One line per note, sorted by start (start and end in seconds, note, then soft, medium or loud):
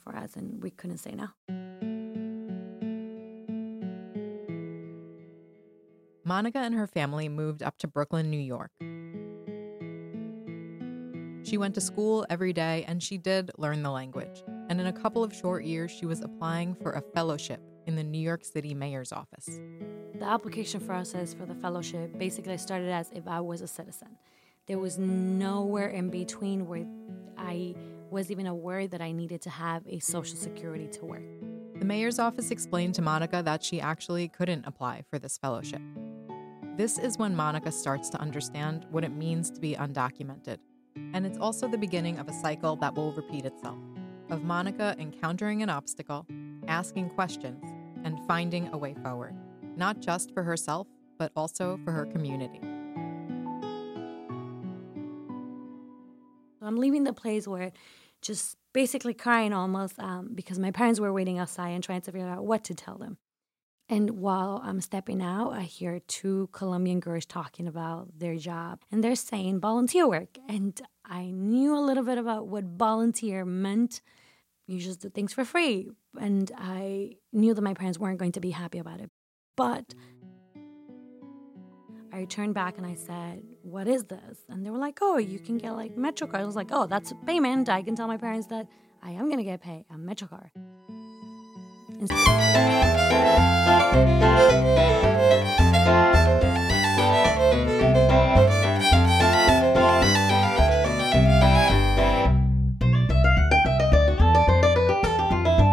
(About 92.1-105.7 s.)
92.10 92.25 G2 medium
92.10 92.27 D6 loud
92.26 92.79 A2 medium
92.26 92.68 A2 medium
92.26 92.39 C6 loud
92.40 92.57 B5 loud
92.54 92.80 E3 medium
92.54 92.80 A3 medium
92.54 92.81 C4 medium
92.54 92.81 E4 medium
92.54 92.68 A5 medium
92.69 92.84 G5 medium
92.82 93.35 E2 medium
92.82 93.23 E2 medium
92.82 92.96 A5 loud
92.96 93.12 F5 loud
93.10 93.36 E3 medium
93.10 93.36 A3 medium
93.10 93.37 C4 medium
93.10 93.37 E4 medium
93.10 93.23 G5 medium
93.24 93.39 E5 loud
93.37 93.78 F2 medium
93.37 93.90 F2 medium
93.37 93.81 F5 loud
93.66 93.79 F3 medium
93.66 93.79 A3 medium
93.66 93.79 C4 loud
93.66 93.78 F4 loud
93.79 93.93 C4 soft
93.79 93.92 F4 medium
93.79 93.95 D5 medium
93.92 94.34 C2 medium
93.92 94.46 C3 loud
93.92 94.06 C5 medium
94.07 94.22 F4 medium
94.20 94.47 F3 medium
94.20 94.47 A3 loud
94.20 94.48 C4 medium
94.20 94.48 F4 loud
94.20 94.34 A4 medium
94.34 94.51 C5 loud
94.48 94.89 C2 medium
94.48 95.01 C3 medium
94.48 94.63 B4 medium
94.64 94.78 C5 loud
94.76 95.02 E3 medium
94.76 95.03 G3 medium
94.76 95.03 C4 medium
94.76 95.03 E4 loud
94.76 94.90 B4 medium
94.88 95.05 A4 medium
95.03 95.44 G2 medium
95.03 95.30 A2 medium
95.03 95.15 G4 medium
95.16 95.33 C5 medium
95.31 95.58 G2 medium
95.31 95.43 E5 medium
95.43 95.60 G5 medium
95.58 96.00 F2 loud
95.58 96.12 F2 medium
95.58 95.72 A5 medium
95.73 95.81 F5 loud
95.85 96.12 F3 medium
95.85 96.13 A3 medium
95.85 96.13 C4 loud
95.85 96.13 F4 loud
96.13 96.38 E2 medium
96.13 96.41 E2 medium
96.13 96.27 A5 medium
96.27 96.43 C5 medium
96.41 96.68 F2 medium
96.41 96.66 F2 medium
96.41 96.57 F5 medium
96.56 96.71 A5 medium
96.70 97.11 G2 medium
96.70 97.23 G2 medium
96.70 96.85 B5 loud
96.84 97.00 A5 loud
96.97 97.24 D3 medium
96.97 97.24 G3 medium
96.97 97.24 B3 medium
96.97 97.25 G4 medium
96.97 97.11 G5 medium
97.11 97.26 E5 loud
97.24 97.67 D2 medium
97.24 97.52 A2 medium
97.24 97.38 D5 medium
97.38 97.53 C5 medium
97.52 97.79 B2 medium
97.52 97.66 B4 medium
97.67 97.81 A4 medium
97.79 98.22 C2 medium
97.79 98.34 C3 medium
97.79 97.94 G4 medium
97.94 98.03 C5 medium
98.09 98.35 E3 medium
98.09 98.35 G3 medium
98.09 98.36 C4 medium
98.09 98.36 E4 medium
98.35 98.77 G2 medium
98.35 98.63 A2 medium
98.35 98.49 C5 medium
98.49 98.65 D5 medium
98.63 98.90 G2 medium
98.63 98.77 E5 medium
98.78 98.94 G5 loud
98.91 99.33 F2 medium
98.91 99.45 F2 medium
98.91 99.06 F5 loud
99.07 99.22 G5 loud
99.20 99.46 F3 medium
99.20 99.46 A3 loud
99.20 99.47 C4 medium
99.20 99.47 F4 loud
99.20 99.35 A5 medium
99.33 99.50 B5 loud
99.47 99.71 E2 medium
99.47 100.00 C3 loud
99.47 99.62 A5 loud
99.63 99.77 C5 medium
99.74 99.99 F2 medium
99.74 100.01 F3 medium
99.74 100.02 A3 medium
99.74 100.02 C4 medium
99.74 100.02 F4 loud
99.74 99.90 F5 medium
99.89 100.04 A5 loud
100.02 100.44 G2 medium
100.02 100.56 G2 medium
100.02 100.17 B5 loud
100.15 100.31 A5 loud
100.29 100.57 D3 medium
100.29 100.57 G3 medium
100.29 100.57 B3 medium
100.29 100.57 G4 medium
100.29 100.45 G5 medium
100.43 100.58 F5 medium
100.56 101.00 D2 medium
100.56 100.85 A2 medium
100.56 100.69 G5 medium
100.70 100.86 B4 medium
100.84 101.12 B2 medium
100.84 101.01 D5 medium
101.00 101.14 G5 loud
101.12 101.55 C2 loud
101.12 101.67 C3 medium
101.12 101.27 E5 medium
101.27 101.43 F5 medium
101.41 101.68 E3 medium
101.41 101.68 G3 medium
101.41 101.68 C4 medium
101.41 101.69 E4 loud
101.41 101.56 G5 medium
101.55 101.70 G#5 loud
101.68 102.11 G1 medium
101.68 102.23 G2 medium
101.68 102.18 G5 medium
101.97 102.24 E3 medium
101.97 102.24 G3 medium
101.97 102.24 C4 medium
101.97 102.25 E4 medium
102.25 102.67 C2 medium
102.81 103.05 B1 medium
102.81 102.95 C5 medium
102.95 103.08 D5 loud
103.09 103.33 C2 medium
103.09 103.23 E5 medium
103.24 103.38 F5 loud
103.37 103.58 D2 medium
103.37 103.51 F#5 medium
103.51 103.64 G5 loud
103.65 103.88 C2 medium
103.65 103.79 E5 medium
103.80 103.92 D#5 loud
103.92 104.16 D2 medium
103.92 104.06 D5 medium
104.08 104.21 F#4 medium
104.20 104.43 E2 medium
104.20 104.34 A4 medium
104.35 104.48 D5 loud
104.47 104.89 F2 medium
104.47 104.62 C5 medium
104.63 104.75 D5 loud
104.76 104.89 B4 medium
104.89 105.04 G4 medium
105.03 105.27 E2 loud
105.03 105.17 A4 medium
105.19 105.31 G4 medium
105.31 105.54 F2 medium
105.31 105.45 F4 medium
105.45 105.59 E4 medium
105.58 105.73 G2 loud
105.58 105.73 D4 medium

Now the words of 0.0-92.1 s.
for us, and we couldn't say no. Monica and her family moved up to Brooklyn, New York. She went to school every day and she did learn the language. And in a couple of short years, she was applying for a fellowship in the New York City mayor's office. The application process for the fellowship basically started as if I was a citizen. There was nowhere in between where I was even aware that I needed to have a social security to work. The mayor's office explained to Monica that she actually couldn't apply for this fellowship. This is when Monica starts to understand what it means to be undocumented. And it's also the beginning of a cycle that will repeat itself of Monica encountering an obstacle, asking questions, and finding a way forward, not just for herself, but also for her community. I'm leaving the place where just basically crying almost um, because my parents were waiting outside and trying to figure out what to tell them. And while I'm stepping out, I hear two Colombian girls talking about their job and they're saying volunteer work. And I knew a little bit about what volunteer meant. You just do things for free. And I knew that my parents weren't going to be happy about it. But I turned back and I said, What is this? And they were like, Oh, you can get like MetroCard. I was like, Oh, that's a payment. I can tell my parents that I am going to get paid on MetroCard. And